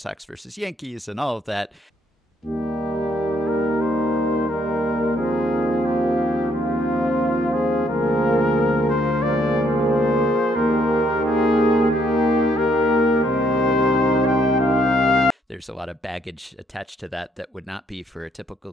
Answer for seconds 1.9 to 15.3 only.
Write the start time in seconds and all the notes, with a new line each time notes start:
2.44 D#2 G3 A#3 D#4 G4
3.47 A#4
3.81 C5
4.49 G3 A#3 D#4 A#4
5.17 F3 C4 F4 G#4
5.85 G4
6.51 F3 C4 F4
7.53 G#4
7.88 D2 F3 A#3 G#4 A#4
8.89 C5
9.22 F3 A#3 G#4 D5
9.90 C5
10.56 D#2 D#3 A#3 G4 A#4
11.25 G#4
11.90 D#3 A#3 G4
12.57 D#3 A#3 G4 A#4
13.24 C2 D#3 D#4 G4 C5
14.26 G5
14.60 F5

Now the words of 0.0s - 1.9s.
Sox versus Yankees and all of that,